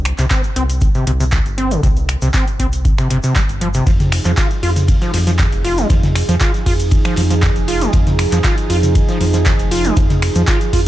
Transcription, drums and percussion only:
0.05 finger snap medium
0.05 closed hi-hat medium
0.18 clap soft
0.18 closed hi-hat medium
0.18 shaker medium
0.30 kick loud
0.30 clap loud
0.30 closed hi-hat medium
0.30 shaker medium
0.44 closed hi-hat soft
0.44 shaker soft
0.56 closed hi-hat medium
0.70 closed hi-hat soft
0.70 shaker medium
0.81 kick loud
0.81 closed hi-hat medium
0.81 shaker medium
0.95 closed hi-hat soft
0.95 shaker soft
1.07 closed hi-hat medium
1.20 closed hi-hat medium
1.20 shaker medium
1.32 kick loud
1.32 clap loud
1.32 closed hi-hat medium
1.32 shaker medium
1.46 closed hi-hat soft
1.46 shaker soft
1.58 closed hi-hat medium
1.71 closed hi-hat medium
1.71 shaker medium
1.83 kick loud
1.83 closed hi-hat soft
1.83 shaker medium
1.96 closed hi-hat soft
1.96 shaker soft
2.09 finger snap medium
2.09 closed hi-hat medium
2.22 closed hi-hat soft
2.22 shaker medium
2.33 kick loud
2.33 clap loud
2.33 closed hi-hat medium
2.33 shaker medium
2.47 closed hi-hat soft
2.47 shaker soft
2.59 kick medium
2.59 closed hi-hat medium
2.73 closed hi-hat soft
2.73 shaker medium
2.85 kick loud
2.85 closed hi-hat soft
2.85 shaker medium
2.98 finger snap medium
2.98 closed hi-hat soft
2.98 shaker soft
3.10 closed hi-hat medium
3.23 closed hi-hat soft
3.23 shaker medium
3.36 kick loud
3.36 clap loud
3.36 closed hi-hat medium
3.36 shaker medium
3.49 closed hi-hat soft
3.49 shaker soft
3.61 closed hi-hat medium
3.74 closed hi-hat soft
3.74 shaker medium
3.87 kick loud
3.87 closed hi-hat medium
3.87 ride medium
3.87 shaker medium
4.00 snare soft
4.00 closed hi-hat soft
4.00 mid tom loud
4.00 shaker soft
4.12 finger snap medium
4.12 open hi-hat loud
4.12 ride medium
4.25 clap soft
4.25 closed hi-hat soft
4.25 shaker medium
4.37 kick loud
4.37 snare loud
4.37 clap loud
4.37 closed hi-hat medium
4.37 ride medium
4.37 shaker medium
4.51 closed hi-hat soft
4.51 shaker soft
4.63 open hi-hat loud
4.63 ride medium
4.76 snare medium
4.76 closed hi-hat soft
4.76 mid tom medium
4.76 shaker medium
4.88 kick loud
4.88 closed hi-hat soft
4.88 ride medium
4.88 shaker medium
5.02 snare soft
5.02 closed hi-hat soft
5.02 shaker soft
5.13 open hi-hat loud
5.13 ride medium
5.27 snare soft
5.27 closed hi-hat soft
5.27 shaker medium
5.39 kick loud
5.39 snare loud
5.39 clap loud
5.39 closed hi-hat medium
5.39 ride medium
5.39 shaker medium
5.52 closed hi-hat soft
5.52 ride soft
5.52 shaker soft
5.64 open hi-hat loud
5.64 ride medium
5.78 closed hi-hat medium
5.78 shaker medium
5.90 kick loud
5.90 closed hi-hat medium
5.90 ride medium
5.90 shaker medium
6.03 snare medium
6.03 closed hi-hat soft
6.03 mid tom medium
6.03 shaker soft
6.15 finger snap medium
6.15 snare soft
6.15 open hi-hat loud
6.15 ride medium
6.29 closed hi-hat medium
6.29 shaker medium
6.40 kick loud
6.40 snare loud
6.40 clap loud
6.40 closed hi-hat medium
6.40 ride medium
6.40 shaker medium
6.54 snare soft
6.54 closed hi-hat soft
6.54 shaker soft
6.66 kick medium
6.66 open hi-hat loud
6.66 open hi-hat medium
6.80 closed hi-hat medium
6.80 shaker medium
6.91 kick loud
6.91 closed hi-hat medium
6.91 ride medium
6.91 shaker medium
7.04 finger snap medium
7.04 closed hi-hat soft
7.04 shaker soft
7.16 open hi-hat loud
7.16 ride medium
7.30 closed hi-hat medium
7.30 shaker medium
7.42 kick loud
7.42 snare loud
7.42 clap loud
7.42 closed hi-hat medium
7.42 ride medium
7.42 shaker medium
7.56 closed hi-hat soft
7.56 shaker soft
7.68 open hi-hat loud
7.68 ride medium
7.81 closed hi-hat medium
7.81 shaker medium
7.93 kick loud
7.93 closed hi-hat medium
7.93 ride loud
7.93 shaker medium
8.07 snare soft
8.07 closed hi-hat soft
8.07 mid tom medium
8.07 shaker soft
8.19 finger snap medium
8.19 open hi-hat loud
8.19 ride medium
8.32 clap soft
8.32 closed hi-hat medium
8.32 shaker medium
8.44 kick loud
8.44 snare loud
8.44 clap loud
8.44 closed hi-hat medium
8.44 ride medium
8.44 shaker medium
8.58 closed hi-hat soft
8.58 shaker soft
8.70 open hi-hat loud
8.70 ride medium
8.83 snare medium
8.83 closed hi-hat medium
8.83 mid tom medium
8.83 shaker medium
8.95 kick loud
8.95 closed hi-hat medium
8.95 ride loud
8.95 shaker medium
9.08 snare soft
9.08 closed hi-hat soft
9.08 shaker soft
9.21 open hi-hat loud
9.21 ride medium
9.33 snare soft
9.33 closed hi-hat medium
9.33 shaker medium
9.46 kick loud
9.46 snare loud
9.46 clap loud
9.46 closed hi-hat medium
9.46 ride medium
9.46 shaker medium
9.59 closed hi-hat soft
9.59 ride soft
9.59 shaker soft
9.71 open hi-hat loud
9.71 ride medium
9.84 closed hi-hat medium
9.84 shaker medium
9.96 kick loud
9.96 closed hi-hat medium
9.96 ride medium
9.96 shaker medium
10.10 snare medium
10.10 closed hi-hat soft
10.10 mid tom medium
10.10 shaker soft
10.22 finger snap medium
10.22 snare soft
10.22 open hi-hat loud
10.22 ride medium
10.35 closed hi-hat medium
10.35 shaker medium
10.47 kick loud
10.47 snare loud
10.47 clap loud
10.47 closed hi-hat medium
10.47 ride medium
10.47 shaker medium
10.60 snare soft
10.60 closed hi-hat soft
10.60 shaker soft
10.73 kick medium
10.73 open hi-hat loud
10.73 ride medium

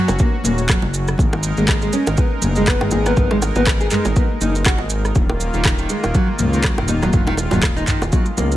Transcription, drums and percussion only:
0.08 high bongo medium
0.08 low bongo medium
0.08 maracas soft
0.19 kick loud
0.19 high conga medium
0.19 low conga medium
0.19 maracas medium
0.44 high conga medium
0.44 low conga loud
0.44 maracas loud
0.58 maracas soft
0.69 kick loud
0.69 cross-stick loud
0.69 clap loud
0.69 maracas medium
0.82 low bongo medium
0.94 maracas loud
1.08 cross-stick medium
1.08 maracas soft
1.18 kick loud
1.18 high conga medium
1.18 low conga loud
1.18 maracas medium
1.33 high bongo loud
1.43 maracas loud
1.57 high conga medium
1.57 maracas soft
1.68 kick loud
1.68 cross-stick loud
1.68 clap loud
1.68 maracas medium
1.82 maracas soft
1.93 maracas medium
2.07 high bongo medium
2.07 maracas soft
2.17 kick loud
2.17 low bongo medium
2.17 maracas medium
2.42 mid tom medium
2.42 high conga medium
2.42 low conga loud
2.42 maracas loud
2.56 maracas soft
2.67 kick loud
2.67 cross-stick loud
2.67 clap loud
2.67 maracas medium
2.81 mid tom medium
2.81 high bongo loud
2.91 low bongo medium
2.91 high conga medium
2.91 maracas loud
3.06 cross-stick medium
3.06 low bongo medium
3.06 maracas soft
3.17 kick loud
3.17 mid tom loud
3.17 high conga medium
3.17 low conga loud
3.17 maracas soft
3.31 high bongo medium
3.42 high bongo medium
3.42 maracas loud
3.55 low bongo medium
3.55 high conga medium
3.55 maracas soft
3.66 kick loud
3.66 cross-stick loud
3.66 clap loud
3.66 maracas medium
3.80 maracas soft
3.90 clap medium
3.90 mid tom loud
3.90 maracas medium
4.05 high bongo medium
4.05 low bongo medium
4.05 maracas soft
4.16 kick loud
4.16 high conga medium
4.16 low conga medium
4.16 maracas medium
4.41 high conga medium
4.41 low conga loud
4.41 maracas medium
4.55 maracas soft
4.66 kick loud
4.66 cross-stick loud
4.66 clap loud
4.66 maracas medium
4.78 low bongo medium
4.90 maracas loud
5.05 cross-stick medium
5.05 maracas soft
5.15 kick loud
5.15 high conga medium
5.15 low conga loud
5.15 maracas soft
5.30 high bongo medium
5.40 maracas medium
5.53 high conga medium
5.53 maracas soft
5.64 kick loud
5.64 cross-stick loud
5.64 clap loud
5.64 maracas soft
5.78 maracas soft
5.89 maracas medium
6.04 high bongo medium
6.04 maracas soft
6.14 kick loud
6.14 low bongo medium
6.14 maracas soft
6.39 mid tom medium
6.39 high conga medium
6.39 low conga medium
6.39 maracas loud
6.53 maracas soft
6.63 kick loud
6.63 cross-stick loud
6.63 clap loud
6.63 maracas soft
6.78 mid tom loud
6.78 high bongo loud
6.88 low bongo medium
6.88 high conga medium
6.88 maracas medium
7.02 cross-stick medium
7.02 low bongo medium
7.02 maracas soft
7.13 kick loud
7.13 mid tom loud
7.13 high conga medium
7.13 low conga loud
7.13 maracas medium
7.27 high bongo loud
7.37 high bongo medium
7.37 maracas loud
7.51 mid tom medium
7.51 low bongo loud
7.51 high conga medium
7.51 maracas soft
7.63 kick loud
7.63 cross-stick loud
7.63 clap loud
7.63 maracas medium
7.77 maracas soft
7.87 kick medium
7.87 clap medium
7.87 mid tom loud
7.87 maracas medium
8.02 high bongo medium
8.02 low bongo medium
8.02 maracas soft
8.12 kick loud
8.12 high conga medium
8.12 low conga medium
8.12 maracas medium
8.26 maracas soft
8.37 low bongo medium
8.37 high conga medium
8.37 low conga loud
8.37 maracas medium
8.52 maracas soft

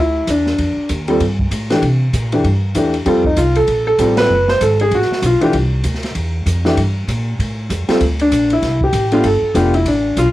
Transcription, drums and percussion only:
0.27 kick soft
0.27 hi-hat pedal medium
0.27 ride medium
0.46 snare soft
0.58 kick soft
0.58 ride medium
0.89 kick soft
0.89 hi-hat pedal medium
0.89 ride medium
1.08 ride soft
1.20 kick soft
1.20 ride medium
1.39 kick medium
1.51 kick soft
1.51 hi-hat pedal medium
1.51 ride medium
1.70 snare medium
1.70 ride soft
1.82 kick soft
1.82 ride medium
2.13 kick soft
2.13 hi-hat pedal medium
2.13 ride medium
2.32 ride soft
2.44 kick soft
2.44 ride medium
2.75 kick soft
2.75 hi-hat pedal medium
2.75 ride medium
2.94 ride soft
3.06 kick soft
3.06 ride medium
3.24 kick soft
3.36 kick soft
3.36 hi-hat pedal medium
3.36 ride medium
3.55 ride soft
3.67 kick soft
3.67 ride medium
3.99 kick soft
3.99 hi-hat pedal medium
3.99 ride medium
4.17 snare medium
4.17 ride medium
4.48 snare soft
4.61 kick soft
4.61 hi-hat pedal medium
4.61 ride medium
4.79 ride soft
4.91 kick soft
4.91 ride medium
5.02 snare soft
5.12 snare soft
5.22 kick soft
5.22 hi-hat pedal medium
5.22 ride medium
5.41 ride soft
5.53 kick soft
5.53 ride medium
5.84 kick soft
5.84 hi-hat pedal medium
5.84 ride medium
5.94 snare soft
6.03 snare soft
6.03 ride soft
6.15 kick soft
6.15 ride medium
6.46 kick soft
6.46 hi-hat pedal medium
6.46 ride medium
6.65 snare medium
6.77 kick soft
6.77 ride medium
7.08 kick soft
7.08 hi-hat pedal medium
7.08 ride medium
7.39 kick soft
7.39 ride medium
7.70 kick soft
7.70 hi-hat pedal medium
7.70 ride medium
7.89 snare medium
7.89 ride soft
8.00 kick soft
8.00 ride medium
8.19 ride soft
8.32 kick soft
8.32 hi-hat pedal medium
8.32 ride medium
8.50 ride soft
8.63 kick soft
8.63 snare soft
8.63 ride medium
8.81 kick medium
8.93 kick soft
8.93 hi-hat pedal soft
8.93 ride medium
9.12 ride soft
9.24 kick soft
9.24 ride medium
9.55 kick soft
9.55 hi-hat pedal medium
9.55 ride medium
9.74 ride soft
9.86 kick soft
9.86 ride medium
10.17 kick soft
10.17 hi-hat pedal medium
10.17 ride medium

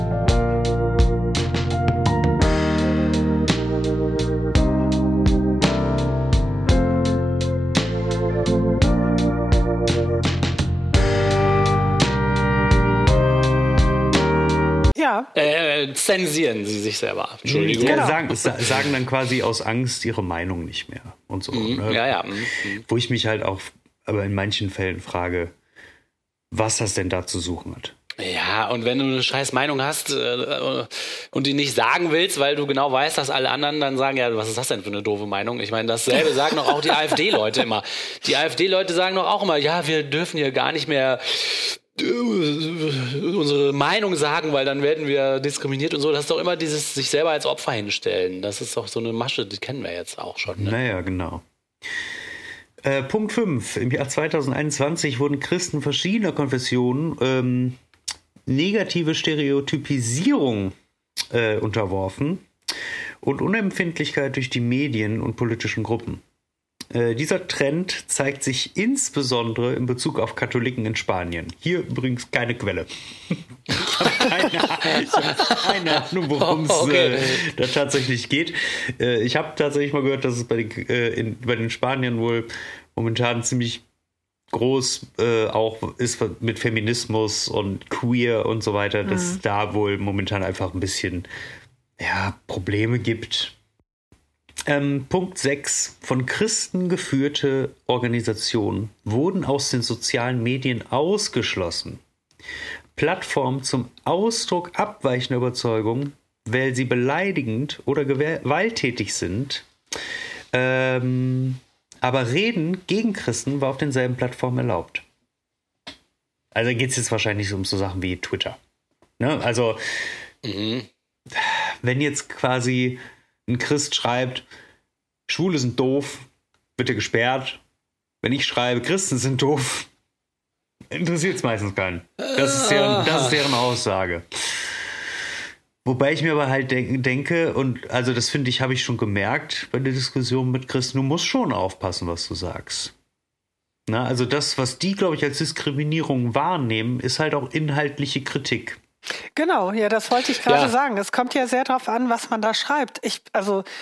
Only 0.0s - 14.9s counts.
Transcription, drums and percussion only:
0.28 kick medium
0.28 closed hi-hat medium
0.65 closed hi-hat soft
0.99 kick medium
0.99 closed hi-hat soft
1.35 snare soft
1.35 closed hi-hat medium
1.54 snare soft
1.70 closed hi-hat soft
1.88 mid tom medium
2.06 closed hi-hat soft
2.06 mid tom medium
2.24 floor tom medium
2.42 kick medium
2.42 closed hi-hat medium
2.42 crash medium
2.78 closed hi-hat soft
3.14 closed hi-hat soft
3.48 snare medium
3.48 closed hi-hat medium
3.84 closed hi-hat soft
4.19 closed hi-hat soft
4.55 kick medium
4.55 closed hi-hat medium
4.92 closed hi-hat soft
5.26 kick medium
5.26 closed hi-hat soft
5.62 snare loud
5.62 closed hi-hat medium
5.98 closed hi-hat soft
6.33 kick medium
6.33 closed hi-hat soft
6.69 kick medium
6.69 closed hi-hat medium
7.05 closed hi-hat soft
7.41 closed hi-hat soft
7.75 snare medium
7.75 closed hi-hat medium
8.11 closed hi-hat soft
8.46 closed hi-hat soft
8.82 kick medium
8.82 closed hi-hat medium
9.18 closed hi-hat soft
9.52 kick medium
9.52 closed hi-hat soft
9.88 snare soft
9.88 closed hi-hat medium
10.23 snare medium
10.23 closed hi-hat soft
10.43 snare medium
10.58 closed hi-hat soft
10.58 floor tom medium
10.94 kick loud
10.94 closed hi-hat medium
10.94 crash medium
11.31 closed hi-hat soft
11.66 closed hi-hat soft
12.00 snare loud
12.00 closed hi-hat medium
12.36 closed hi-hat soft
12.71 kick medium
12.71 closed hi-hat medium
13.07 kick loud
13.07 closed hi-hat medium
13.43 closed hi-hat soft
13.78 kick medium
13.78 closed hi-hat soft
14.13 snare loud
14.13 closed hi-hat medium
14.49 closed hi-hat soft
14.84 kick medium
14.84 closed hi-hat soft

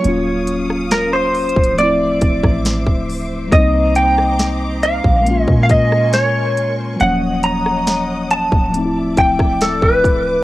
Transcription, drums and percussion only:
0.04 closed hi-hat medium
0.47 closed hi-hat medium
0.70 cross-stick medium
0.91 snare loud
0.91 closed hi-hat medium
1.35 closed hi-hat soft
1.35 open hi-hat medium
1.49 closed hi-hat medium
1.56 kick medium
1.64 closed hi-hat medium
1.78 closed hi-hat medium
2.21 kick medium
2.21 closed hi-hat medium
2.43 kick medium
2.43 cross-stick medium
2.65 snare loud
2.65 closed hi-hat medium
2.87 kick medium
3.10 open hi-hat medium
3.52 kick loud
3.52 closed hi-hat medium
3.95 closed hi-hat medium
4.18 cross-stick medium
4.39 snare loud
4.39 closed hi-hat medium
4.83 closed hi-hat medium
5.04 kick medium
5.26 closed hi-hat medium
5.48 kick medium
5.69 kick loud
5.69 closed hi-hat medium
5.92 cross-stick medium
6.13 snare loud
6.13 closed hi-hat medium
6.57 closed hi-hat medium
7.00 closed hi-hat medium
7.43 closed hi-hat medium
7.66 cross-stick medium
7.87 snare loud
7.87 closed hi-hat medium
8.31 closed hi-hat medium
8.52 kick medium
8.74 closed hi-hat medium
9.17 kick medium
9.17 closed hi-hat medium
9.39 kick medium
9.39 cross-stick medium
9.61 snare loud
9.61 closed hi-hat medium
9.82 kick medium
10.04 kick medium
10.04 closed hi-hat medium

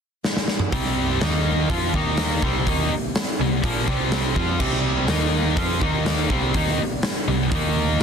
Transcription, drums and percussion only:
0.24 snare medium
0.37 snare medium
0.48 snare medium
0.59 mid tom medium
0.72 kick loud
0.72 open hi-hat medium
0.85 snare soft
1.21 snare loud
1.21 open hi-hat medium
1.70 kick loud
1.70 open hi-hat medium
1.94 kick loud
2.17 snare loud
2.17 open hi-hat medium
2.42 kick loud
2.67 kick loud
2.67 open hi-hat medium
3.15 snare loud
3.15 open hi-hat medium
3.64 kick loud
3.64 open hi-hat medium
3.88 kick loud
4.12 snare loud
4.12 open hi-hat medium
4.36 kick loud
4.60 kick loud
4.60 crash medium
4.73 snare soft
5.08 snare loud
5.08 open hi-hat medium
5.57 kick loud
5.57 open hi-hat medium
5.81 kick loud
6.06 snare loud
6.06 open hi-hat medium
6.30 kick loud
6.54 kick loud
6.54 open hi-hat medium
6.67 snare soft
7.03 snare loud
7.03 open hi-hat medium
7.52 kick loud
7.52 open hi-hat medium

